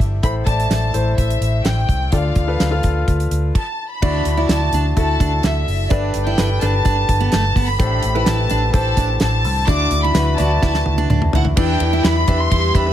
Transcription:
Already playing: grand piano G2 E4 G4 A4 C5 D5
0.00 fingered electric bass G1, kick, closed hi-hat
0.23 fingered electric bass A1, grand piano A2 E4 A4 C5, violin section B5, kick, closed hi-hat
0.46 fingered electric bass A1, grand piano E4 A4 D5, violin section A5, kick, closed hi-hat
0.60 closed hi-hat
0.70 fingered electric bass A1, snare, closed hi-hat
0.94 fingered electric bass A1, grand piano E4 A4 C5, closed hi-hat
1.18 fingered electric bass A1, violin section E5, kick, closed hi-hat
1.30 closed hi-hat
1.41 fingered electric bass A1, closed hi-hat
1.65 fingered electric bass A1, violin section G5, snare, closed hi-hat
1.89 fingered electric bass C2, kick, closed hi-hat
2.12 fingered electric bass D2, grand piano D3 F4 A4 D5, violin section F5, kick, closed hi-hat
2.35 fingered electric bass D2, kick, closed hi-hat
2.47 grand piano F4 A4 B4
2.60 fingered electric bass D2, snare, closed hi-hat
2.71 grand piano F4 A4 F5
2.83 fingered electric bass D2, kick, closed hi-hat
3.08 fingered electric bass D2, kick, closed hi-hat
3.20 closed hi-hat
3.31 fingered electric bass D2, closed hi-hat
3.55 violin section A5, kick, crash
3.91 violin section B5
4.02 fingered electric bass D2, grand piano D3 E4 F#4 D5, steel-string acoustic guitar D4, kick, crash
4.25 fingered electric bass D2, closed hi-hat
4.37 grand piano E4 F#4 D5, steel-string acoustic guitar E4
4.49 fingered electric bass D2, violin section A5, snare, closed hi-hat
4.72 fingered electric bass D2, steel-string acoustic guitar D4, closed hi-hat
4.96 fingered electric bass D2, grand piano E4 F#4 A4, steel-string acoustic guitar E4, violin section A5, kick, closed hi-hat
5.20 fingered electric bass D2, steel-string acoustic guitar D4, kick, closed hi-hat
5.43 fingered electric bass D2, violin section E5, snare, closed hi-hat
5.67 fingered electric bass F#1, open hi-hat
5.90 fingered electric bass G1, grand piano G2 G4 A4 B4, steel-string acoustic guitar D4, violin section D5, kick, closed hi-hat
6.14 fingered electric bass G1, closed hi-hat
6.26 steel-string acoustic guitar E4, violin section G5
6.37 fingered electric bass G1, grand piano G4 A4 B4, snare, closed hi-hat
6.61 fingered electric bass G1, steel-string acoustic guitar D4, grand piano G4 A4 B4, violin section A5, closed hi-hat
6.85 fingered electric bass G1, steel-string acoustic guitar D4, kick, closed hi-hat
7.08 fingered electric bass G1, kick, closed hi-hat
7.20 steel-string acoustic guitar B3
7.32 fingered electric bass G1, steel-string acoustic guitar A3, violin section A5, snare, closed hi-hat
7.56 fingered electric bass G1, steel-string acoustic guitar B3, kick, open hi-hat
7.67 violin section B5
7.79 fingered electric bass A1, grand piano A2 G4 A4 C5, steel-string acoustic guitar D4, kick, closed hi-hat
8.03 fingered electric bass A1, closed hi-hat
8.14 steel-string acoustic guitar E4, grand piano G4 A4 B4
8.26 fingered electric bass A1, violin section A5, snare, closed hi-hat
8.50 fingered electric bass A1, steel-string acoustic guitar D4, closed hi-hat
8.73 fingered electric bass A1, steel-string acoustic guitar E4, grand piano G4 A4 C5, violin section A5, kick, closed hi-hat
8.97 fingered electric bass A1, steel-string acoustic guitar D4, kick, closed hi-hat
9.20 fingered electric bass A1, violin section A5, snare, closed hi-hat
9.45 fingered electric bass C2, open hi-hat
9.67 fingered electric bass D2, grand piano D3 E4 F#4 D5, steel-string acoustic guitar D4, violin section D6, kick, closed hi-hat
9.91 fingered electric bass D2, closed hi-hat
10.03 steel-string acoustic guitar E4, violin section B5
10.14 fingered electric bass D2, grand piano E4 F#4 B4, snare, closed hi-hat
10.37 fingered electric bass D2, grand piano E4 F#4 D5, steel-string acoustic guitar F#4, violin section A5, closed hi-hat
10.62 fingered electric bass D2, steel-string acoustic guitar E4, kick, snare
10.74 snare
10.86 fingered electric bass D2, high tom
10.98 steel-string acoustic guitar D4, high tom
11.10 fingered electric bass D2, steel-string acoustic guitar D4, mid tom
11.22 mid tom
11.33 fingered electric bass D2, steel-string acoustic guitar E4, violin section F#5, floor tom
11.45 floor tom
11.56 fingered electric bass E2, grand piano E3 E4 G4 B4 E5, french horn section E3 E4, steel-string acoustic guitar D4, violin section G5, kick, crash
11.80 fingered electric bass E2, ride
11.93 steel-string acoustic guitar E4
12.04 fingered electric bass E2, violin section B5, snare, ride
12.27 fingered electric bass E2, steel-string acoustic guitar D4, grand piano E4 G4 B4 E5, kick, ride
12.40 violin section C6
12.50 fingered electric bass E2, french horn section G3 G4, steel-string acoustic guitar E4, kick, ride
12.75 fingered electric bass E2, steel-string acoustic guitar D4, grand piano E4 G4 B4 E5, violin section B5, kick, ride
12.86 grand piano E4 G4 B4 E5

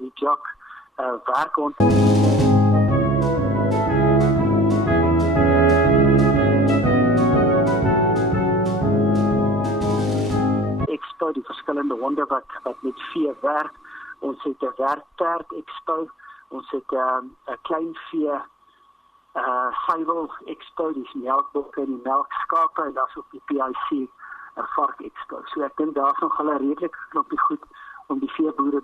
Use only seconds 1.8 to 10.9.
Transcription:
Already playing: euphonium B3, woodwind section E4, trumpet section G#4, piccolo G#5
1.89 tuba G#2, french horn section G#3 C4 D#4, euphonium C4, concert bass drum, snare
2.23 trombone section D#3 C4, euphonium C#4
2.38 tuba G#2, euphonium C4, trumpet section G#4, concert bass drum, snare
2.71 trombone section D#3 C4, euphonium C4, trumpet section D#5
2.88 tuba C#2, woodwind section C#4 E5, euphonium E4, trumpet section C#5, concert bass drum
3.04 french horn section G#3 C#4 E4
3.20 french horn section G#3 C#4 E4, trumpet section B4, snare
3.37 tuba G#1, euphonium C#4, trumpet section C#5, concert bass drum
3.53 french horn section G#3 C#4 E4, trumpet section B4
3.69 french horn section G#3 C#4 E4, trumpet section A4, snare
3.86 tuba C#2, euphonium E4, trumpet section G#4, concert bass drum
4.03 french horn section G#3 C#4 E4
4.19 french horn section G#3 C#4 E4, trumpet section F#4, snare
4.36 tuba G#1, trumpet section E4, concert bass drum
4.52 french horn section G#3 C#4 E4
4.68 french horn section G#3 C#4 E4, trumpet section F#4, snare
4.85 tuba E2, woodwind section C#4 E5, euphonium E4, trumpet section G#4, concert bass drum
5.01 french horn section G#3 C#4 E4, trumpet section E4
5.18 french horn section G#3 C#4 E4, snare
5.35 tuba E2, euphonium C#4, trumpet section G#4, concert bass drum
5.51 french horn section G#3 C#4 E4
5.68 french horn section G#3 C#4 E4, snare
5.84 tuba C#2, euphonium E4, concert bass drum
6.00 french horn section G#3 C#4 E4
6.17 french horn section G#3 C#4 E4, snare
6.33 tuba G#1, euphonium C#4, trumpet section G#4, concert bass drum
6.50 french horn section G#3 C#4 E4
6.67 french horn section G#3 C#4 E4, trumpet section E5, snare
6.83 tuba A1, french horn section F#3 C#4 F#4, euphonium B3, woodwind section C#4 F#5, trumpet section D#5, concert bass drum
7.16 trumpet section C#5, snare
7.33 tuba A1, euphonium A3, trumpet section D#5, concert bass drum
7.50 trumpet section C#5
7.66 trumpet section B4, snare
7.82 tuba A1, french horn section F#3 C#4 F#4, trumpet section A4, concert bass drum
8.15 trumpet section G#4, snare
8.31 tuba A1, euphonium F#3, french horn section F#3 C#4 F#4, trumpet section A4, concert bass drum
8.65 trumpet section F#4, snare
8.81 tuba G#1, french horn section G#3 C#4 E4, euphonium G#3, woodwind section C#4 E5, trumpet section G#4, concert bass drum
9.14 snare
9.30 tuba G#1, woodwind section E4, concert bass drum
9.63 woodwind section D#4, snare
9.80 tuba G#1, french horn section G#3 C4 D#4, woodwind section E4, concert bass drum, snare
9.97 woodwind section D#4
10.14 woodwind section C#4
10.29 tuba G#1, french horn section G#3 C4 D#4, woodwind section C4, trumpet section G#4, concert bass drum, snare
10.62 woodwind section A3, trumpet section D#5
10.79 tuba C#2, euphonium F#3, woodwind section C#4 E5, trumpet section C#5, concert bass drum

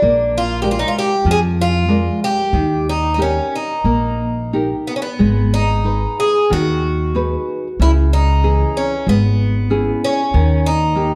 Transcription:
Already playing: bouzouki D4
0.02 upright bass A#1, nylon-string guitar A#3
0.38 bouzouki F4
0.62 nylon-string guitar G#3 A#4 D5, bouzouki G4
0.71 bouzouki F4
0.79 bouzouki D#4
0.88 bouzouki F4
0.99 bouzouki G4
1.25 upright bass F2, nylon-string guitar F3
1.31 bouzouki G#4
1.61 bouzouki F4
1.88 nylon-string guitar G#3 A#4 D5
2.24 bouzouki G4
2.53 upright bass D#2, nylon-string guitar D#3
2.89 bouzouki D#4
3.14 bouzouki D#4, nylon-string guitar D#4
3.18 bouzouki C#4, nylon-string guitar G4 A#4
3.56 bouzouki D#4
3.84 upright bass A#1, nylon-string guitar A#3
4.53 nylon-string guitar D#4 G4 A#4
4.87 bouzouki B3
4.96 bouzouki C#4
5.02 bouzouki B3
5.19 upright bass G#1, nylon-string guitar G#3
5.54 bouzouki D#4
5.84 nylon-string guitar D#4 G#4 B4
6.20 bouzouki G#4
6.50 upright bass D#2, nylon-string guitar D#3, bouzouki F#4
7.15 nylon-string guitar D#4 G#4 B4
7.80 upright bass C#2, nylon-string guitar C#3, bouzouki E4
8.13 bouzouki D#4
8.43 nylon-string guitar E3 C#4 G#4
8.77 bouzouki C#4
9.07 upright bass G#1, nylon-string guitar G#3, bouzouki B3
9.70 nylon-string guitar C#4 E4 G#4
10.04 bouzouki C#4
10.34 upright bass D#2, nylon-string guitar D#3
10.66 bouzouki D#4
10.95 nylon-string guitar A#3 D#4 G4

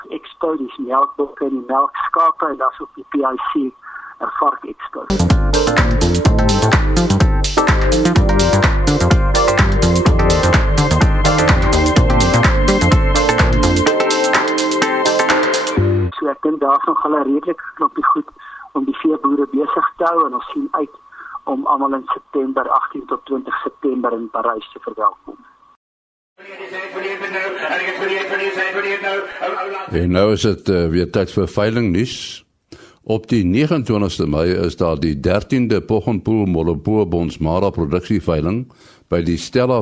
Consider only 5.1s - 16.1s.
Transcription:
Already playing: analog polysynth A#3 D4 A4 C5
5.19 analog synth bass F2, closed hi-hat, shaker
5.30 clean electric guitar C4 D4 F4, kick, closed hi-hat, shaker
5.53 analog polysynth D4 A4 A#4 C5, open hi-hat, shaker
5.67 analog synth bass A#2, clean electric guitar C4 D4 F4, closed hi-hat, shaker
5.77 analog synth bass A#2, kick, clap, closed hi-hat, shaker
5.91 closed hi-hat
6.01 analog synth bass F2, muted clean electric guitar stroke, open hi-hat, shaker
6.15 closed hi-hat, shaker
6.25 analog synth bass A2, analog polysynth D#4 G4 A4 C5, muted clean electric guitar stroke, kick, closed hi-hat, shaker
6.39 clean electric guitar C4 G4 A4, closed hi-hat
6.49 analog synth bass G2, open hi-hat, shaker
6.62 analog synth bass A2, closed hi-hat, shaker
6.72 kick, clap, closed hi-hat, shaker
6.96 analog synth bass F3, open hi-hat, shaker
7.10 analog synth bass G2, closed hi-hat, shaker
7.20 clean electric guitar C4 G4 A4, kick, closed hi-hat, shaker
7.44 open hi-hat, shaker
7.57 clean electric guitar C4 G4 A4, analog polysynth D#4 G4 A4 D5, closed hi-hat, shaker
7.68 analog polysynth D#4 C5, kick, clap, closed hi-hat, shaker
7.81 clap, closed hi-hat
7.92 analog synth bass F3, muted clean electric guitar stroke, open hi-hat, shaker
8.05 analog synth bass F3, closed hi-hat, shaker
8.15 analog synth bass G2, analog polysynth F4 G4 A#4 D5, string section C5 C6, muted clean electric guitar stroke, kick, closed hi-hat, shaker
8.29 clean electric guitar F4 G4 A#4, closed hi-hat
8.39 analog synth bass F2, open hi-hat, shaker
8.53 analog synth bass G2, closed hi-hat, shaker
8.63 kick, clap, closed hi-hat, shaker
8.87 analog synth bass D3, open hi-hat, shaker
9.00 analog synth bass F2, closed hi-hat, shaker
9.10 clean electric guitar F4 G4 C5, kick, closed hi-hat, shaker
9.34 analog polysynth F4 G4 A#4 D5, open hi-hat, shaker
9.48 analog synth bass G2, clean electric guitar F4 G4 C5, closed hi-hat, shaker
9.58 analog synth bass G2, kick, clap, closed hi-hat, shaker
9.72 closed hi-hat
9.82 analog synth bass F2, muted clean electric guitar stroke, open hi-hat, shaker
9.96 closed hi-hat, shaker
10.05 analog synth bass F2, analog polysynth D#3 G4 A4 D5, muted clean electric guitar stroke, kick, closed hi-hat, shaker
10.19 clean electric guitar D4 D#4 G4 A4, closed hi-hat
10.30 analog synth bass D#2, open hi-hat, shaker
10.43 analog synth bass F2, closed hi-hat, shaker
10.53 kick, clap, closed hi-hat, shaker
10.78 analog synth bass D3, open hi-hat, shaker
10.91 analog synth bass D#2, closed hi-hat, shaker
11.01 clean electric guitar D4 D#4 G4 A4, kick, closed hi-hat, shaker
11.24 analog polysynth D#3 G4 A4 D5, clean electric guitar F5, open hi-hat, shaker
11.38 analog synth bass F2, clean electric guitar D4 D#4 G4 A4, closed hi-hat, shaker
11.48 analog synth bass F2, clean electric guitar G5, kick, clap, closed hi-hat, shaker
11.62 clap, closed hi-hat
11.73 analog synth bass D#2, muted clean electric guitar stroke, open hi-hat, shaker
11.86 closed hi-hat, shaker
11.96 analog synth bass A#2, analog polysynth A#3 D4 A4 C5, muted clean electric guitar stroke, kick, closed hi-hat, shaker
12.10 clean electric guitar C4 D4 G4, closed hi-hat
12.20 analog synth bass F2, open hi-hat, shaker
12.34 analog synth bass A#2, closed hi-hat, shaker
12.44 kick, clap, closed hi-hat, shaker
12.68 analog synth bass G3, open hi-hat, shaker
12.81 analog synth bass F2, closed hi-hat, shaker
12.91 clean electric guitar C4 D4 A4, kick, closed hi-hat, shaker
13.14 analog polysynth A#3 D4 A4 C5, open hi-hat, shaker
13.29 analog synth bass A#2, clean electric guitar C4 D4 A4, closed hi-hat, shaker
13.39 analog synth bass A#2, kick, clap, closed hi-hat, shaker
13.53 closed hi-hat
13.63 analog synth bass F2, muted clean electric guitar stroke, open hi-hat, shaker
13.76 closed hi-hat, shaker
13.86 analog polysynth D#4 G4 A4 C5, muted clean electric guitar stroke, closed hi-hat, shaker
14.00 clean electric guitar C4 G4 A4, closed hi-hat
14.11 open hi-hat, shaker
14.24 closed hi-hat, shaker
14.34 clap, closed hi-hat, shaker
14.48 closed hi-hat
14.58 open hi-hat, shaker
14.71 closed hi-hat, shaker
14.82 clean electric guitar C4 G4 A4, closed hi-hat, shaker
15.05 analog polysynth D#4 G4 A4 C5, open hi-hat, shaker
15.19 clean electric guitar C4 G4 A4, closed hi-hat, shaker
15.29 clap, closed hi-hat, shaker
15.43 clap, closed hi-hat
15.54 muted clean electric guitar stroke, open hi-hat, shaker
15.67 closed hi-hat, shaker
15.77 analog synth bass G2, analog polysynth F4 G4 A#4 D5, clean electric guitar F4 G4 A#4, string section D5 D6, crash
16.01 analog synth bass F2

